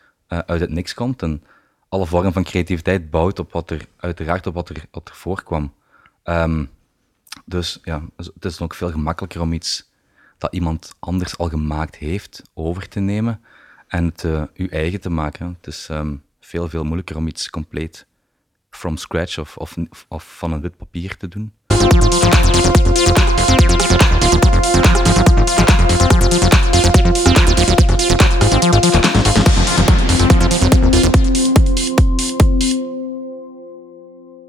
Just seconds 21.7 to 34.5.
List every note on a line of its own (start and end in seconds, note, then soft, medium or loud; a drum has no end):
21.70 29.45 F4 medium
21.70 29.47 F4 medium
21.70 29.46 C5 medium
21.70 29.46 C6 medium
21.80 21.86 G#1 medium
21.80 21.90 C4 medium
21.80 closed hi-hat medium
21.91 22.00 F3 loud
21.91 kick loud
21.91 closed hi-hat medium
22.01 22.07 G#1 medium
22.01 22.08 F4 medium
22.12 22.18 F3 medium
22.12 open hi-hat loud
22.22 22.28 G#1 medium
22.22 22.32 F3 loud
22.22 clap soft
22.22 closed hi-hat soft
22.33 22.42 F3 loud
22.33 kick loud
22.33 cross-stick soft
22.33 clap loud
22.33 closed hi-hat medium
22.43 22.49 F1 medium
22.43 22.53 F3 medium
22.43 closed hi-hat soft
22.54 22.60 F1 medium
22.54 22.60 F3 loud
22.54 open hi-hat loud
22.64 22.70 F1 medium
22.64 22.68 F#3 medium
22.64 closed hi-hat medium
22.75 22.78 F3 loud
22.75 kick loud
22.75 closed hi-hat medium
22.85 22.91 F1 medium
22.85 closed hi-hat soft
22.96 23.05 F4 medium
22.96 open hi-hat loud
23.06 23.12 F1 medium
23.06 23.10 F3 loud
23.06 closed hi-hat medium
23.17 23.23 F#3 loud
23.17 kick loud
23.17 clap loud
23.17 closed hi-hat medium
23.27 cross-stick soft
23.27 closed hi-hat soft
23.38 23.44 F1 loud
23.38 open hi-hat medium
23.48 23.54 F1 medium
23.48 23.57 C4 medium
23.48 closed hi-hat medium
23.59 23.68 F3 loud
23.59 kick loud
23.59 closed hi-hat medium
23.69 23.75 F2 medium
23.69 23.75 F4 medium
23.80 23.86 F3 loud
23.80 cross-stick medium
23.80 open hi-hat loud
23.90 23.96 F1 medium
23.90 23.96 F#3 medium
23.90 closed hi-hat soft
24.01 24.04 F3 loud
24.01 kick loud
24.01 clap loud
24.01 closed hi-hat medium
24.11 24.17 D#1 medium
24.22 24.28 D#1 loud
24.22 24.31 F4 medium
24.22 open hi-hat medium
24.32 24.38 D#1 medium
24.32 24.36 F3 loud
24.32 closed hi-hat medium
24.42 24.49 F#3 loud
24.42 kick loud
24.42 cross-stick soft
24.42 closed hi-hat medium
24.53 24.59 F1 medium
24.53 closed hi-hat soft
24.63 open hi-hat loud
24.74 24.80 F1 medium
24.74 24.83 C4 medium
24.74 closed hi-hat medium
24.84 24.94 F3 loud
24.84 kick loud
24.84 clap loud
24.84 closed hi-hat medium
24.95 25.01 F4 medium
24.95 cross-stick medium
24.95 closed hi-hat soft
25.05 25.11 G#1 medium
25.05 25.12 F3 loud
25.05 open hi-hat medium
25.16 25.22 G#1 medium
25.16 25.22 F#3 medium
25.16 closed hi-hat medium
25.26 25.30 F3 loud
25.26 kick loud
25.26 closed hi-hat medium
25.37 25.43 G#1 medium
25.47 25.57 F4 medium
25.47 open hi-hat loud
25.58 25.64 G#1 medium
25.58 25.62 F3 loud
25.58 cross-stick soft
25.58 clap soft
25.58 closed hi-hat soft
25.68 25.75 F#3 loud
25.68 kick loud
25.68 clap loud
25.68 closed hi-hat medium
25.79 25.85 F1 medium
25.79 closed hi-hat soft
25.89 25.95 F1 loud
25.89 open hi-hat medium
26.00 26.06 F1 medium
26.00 26.09 C4 medium
26.00 closed hi-hat medium
26.10 26.20 F3 loud
26.10 kick loud
26.10 cross-stick medium
26.10 closed hi-hat medium
26.21 26.27 F1 medium
26.21 26.27 F4 medium
26.21 closed hi-hat soft
26.31 26.38 F3 loud
26.31 open hi-hat loud
26.42 26.48 F1 medium
26.42 26.48 F#3 medium
26.42 closed hi-hat medium
26.52 26.56 F3 loud
26.52 kick loud
26.52 clap loud
26.52 closed hi-hat medium
26.63 closed hi-hat soft
26.73 26.79 F1 medium
26.73 26.83 F4 medium
26.73 open hi-hat medium
26.84 26.90 F1 medium
26.84 26.87 F3 loud
26.84 closed hi-hat medium
26.94 27.00 F#3 loud
26.94 kick loud
26.94 closed hi-hat medium
27.05 27.11 F2 medium
27.15 open hi-hat loud
27.26 27.32 F1 medium
27.26 27.35 C4 medium
27.26 cross-stick medium
27.26 closed hi-hat medium
27.36 27.46 F3 loud
27.36 kick loud
27.36 clap loud
27.36 closed hi-hat medium
27.47 27.53 D#1 medium
27.47 27.53 F4 medium
27.57 27.63 D#1 medium
27.57 27.63 F3 loud
27.57 open hi-hat medium
27.68 27.74 D#1 medium
27.68 27.74 F#3 medium
27.68 closed hi-hat medium
27.78 27.82 F3 loud
27.78 kick loud
27.78 closed hi-hat medium
27.89 27.95 F1 medium
27.89 cross-stick soft
27.89 closed hi-hat soft
27.99 28.09 F4 medium
27.99 open hi-hat loud
28.10 28.16 F1 medium
28.10 28.13 F3 loud
28.10 closed hi-hat medium
28.20 28.26 F#3 loud
28.20 kick loud
28.20 clap loud
28.20 closed hi-hat medium
28.31 closed hi-hat soft
28.41 28.47 G#1 medium
28.41 cross-stick medium
28.41 open hi-hat medium
28.52 28.58 G#1 medium
28.52 28.61 C4 medium
28.52 closed hi-hat medium
28.62 28.71 F3 loud
28.62 closed hi-hat medium
28.73 28.79 G#1 medium
28.73 28.79 F4 medium
28.73 closed hi-hat soft
28.83 28.89 F3 loud
28.83 open hi-hat loud
28.94 29.00 D#1 medium
28.94 28.97 F3 medium
28.94 clap soft
28.94 closed hi-hat medium
29.04 29.08 F3 loud
29.04 snare medium
29.04 clap loud
29.04 closed hi-hat medium
29.15 29.21 G#1 medium
29.15 29.21 F#3 medium
29.15 snare medium
29.15 closed hi-hat soft
29.25 29.31 G#1 loud
29.25 29.29 F#4 medium
29.25 open hi-hat medium
29.36 29.42 G#1 medium
29.36 29.42 F3 medium
29.36 snare medium
29.36 closed hi-hat medium
29.46 29.50 F3 loud
29.46 32.83 C4 medium
29.46 32.82 F4 medium
29.46 kick loud
29.46 closed hi-hat medium
29.46 crash medium
29.46 downlifter medium
29.57 29.63 F1 medium
29.57 closed hi-hat soft
29.65 29.76 F4 medium
29.65 32.82 C5 medium
29.65 open hi-hat loud
29.77 29.84 F1 medium
29.77 29.81 F3 loud
29.77 closed hi-hat medium
29.88 29.94 F#3 loud
29.88 kick loud
29.88 closed hi-hat medium
29.99 closed hi-hat soft
30.09 30.15 F1 medium
30.09 open hi-hat medium
30.19 30.26 F1 medium
30.19 30.29 C4 medium
30.19 closed hi-hat medium
30.30 30.39 F3 loud
30.30 kick loud
30.30 closed hi-hat medium
30.37 30.46 F2 medium
30.37 30.47 F4 medium
30.37 32.82 C6 medium
30.51 30.57 F3 loud
30.51 open hi-hat loud
30.61 30.67 F1 medium
30.61 30.68 F#3 medium
30.61 closed hi-hat soft
30.72 30.76 F3 loud
30.72 kick loud
30.72 closed hi-hat medium
30.82 30.88 D#1 medium
30.93 30.99 D#1 medium
30.93 31.02 F4 medium
30.93 open hi-hat loud
31.03 31.09 D#1 medium
31.03 31.07 F3 loud
31.03 closed hi-hat medium
31.14 kick loud
31.14 closed hi-hat medium
31.24 closed hi-hat soft
31.35 open hi-hat loud
31.45 closed hi-hat medium
31.56 kick loud
31.56 closed hi-hat medium
31.66 closed hi-hat soft
31.77 open hi-hat loud
31.87 closed hi-hat medium
31.98 kick loud
31.98 closed hi-hat medium
32.19 open hi-hat loud
32.29 closed hi-hat soft
32.40 kick loud
32.40 closed hi-hat medium
32.61 open hi-hat medium
32.71 closed hi-hat medium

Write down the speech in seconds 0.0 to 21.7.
uh, uit het niks komt en alle vormen van creativiteit bouwt op wat er, uiteraard op wat er, wat er voorkwam. Um, dus ja, het is ook veel gemakkelijker om iets dat iemand anders al gemaakt heeft over te nemen en het uh, uw eigen te maken. Het is um, veel, veel moeilijker om iets compleet from scratch of, of, of van een wit papier te doen.